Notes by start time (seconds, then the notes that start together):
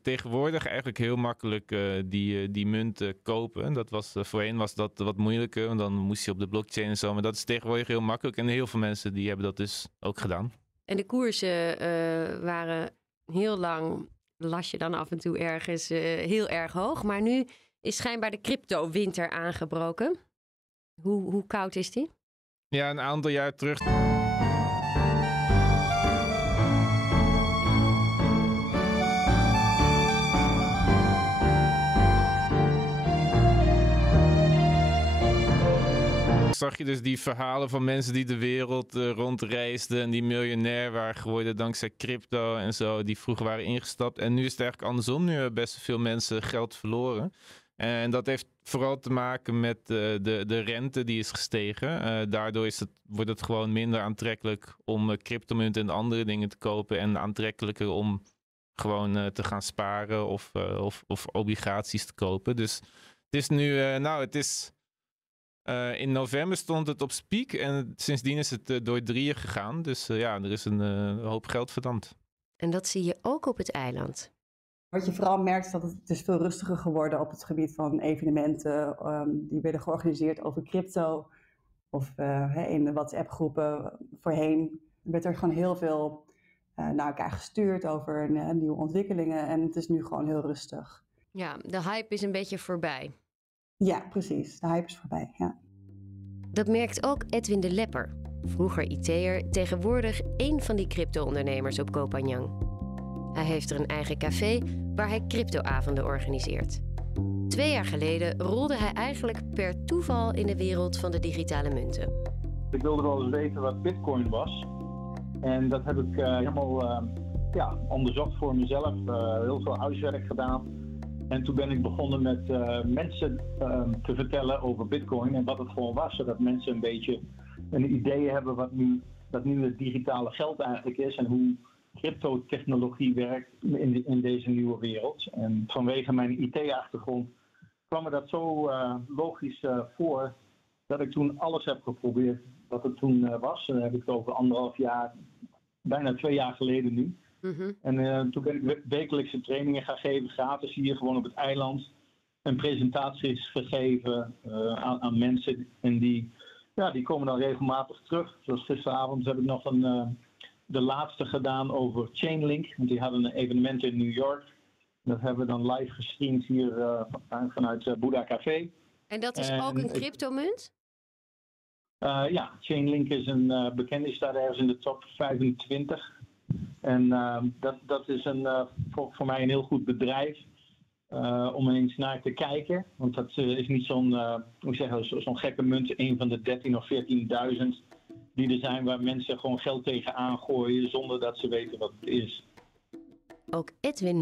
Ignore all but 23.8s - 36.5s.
Already playing: A5 C6
23.86 A1 A2 D3 F#3 A3 F#4 F#5
24.40 G1 G2 D3 G3 A#3 D4 G4 A#5
24.82 A5
24.95 D2 D3 G3 A#3 D4 G4
25.15 A5
25.22 G5
25.49 G1 G2 D3 G3 A#3 D4 G4 D6
25.90 F5
26.03 D2 D3 G3 A#3 D4 G4
26.30 E5
26.37 F#1
26.44 G1
26.50 G#1
26.57 A1 A2 E3 A3 C#4 E4 A4 C#6
27.12 E1 E2 E3 A3 C#4 E4 A4
27.65 A1 A2 E3 A3 C#4 E4 A4
28.19 E1 E2 E3 A3 C#4 E4 A4
28.72 D2 D3 F#3 A3 D4 F#4 A4 D5 D6
29.01 F#5
29.26 A1 A2 F#3 A3 D4 F#4 A4 G5
29.54 A5
29.79 D2 D3 F#3 A3 D4 F#4 A4
30.08 G5
30.33 A1 A2 F#3 A3 D4 F#4 A4 F#5
30.60 F#5
30.67 E1 E2
30.73 F1 F2 G5
30.80 F#1 F#2
30.87 G1 G2 F3 A#3 D4 F4 G4 C6
31.41 D2 D3 F3 A#3 D4 F4 G4 A#5
31.96 G1 G2 F3 A#3 D4 F4 G4 C6
32.16 A5
32.22 A#5
32.50 D2 D3 F3 A#3 D4 F4 G4 G5
33.05 D#2 D#3 G3 A#3 D#4 F4 F5
33.30 A#1 A#2 D#3 G3 A#3 D#4 F4
33.60 D#5
34.01 D5
34.11 D#2 D#3 G3 A#3 D#4 F4 D#5
34.15 F4
34.54 F5
35.20 A#1 A#2 D3 F3 A#3 D4 F4 D5
35.46 F1 F2 D3 F3 A#3 D4 F4
35.62 C5
35.76 D5
36.26 A#1 A#2 D3 F3 A#3 D4 F4 A#4
36.30 F4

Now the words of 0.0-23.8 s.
tegenwoordig eigenlijk heel makkelijk uh, die, die munten kopen. Dat was, uh, voorheen was dat wat moeilijker, want dan moest je op de blockchain en zo. Maar dat is tegenwoordig heel makkelijk en heel veel mensen die hebben dat dus ook gedaan. En de koersen waren heel lang, las je dan af en toe ergens, heel erg hoog. Maar nu is schijnbaar de crypto-winter aangebroken. Hoe, hoe koud is die? Ja, een aantal jaar terug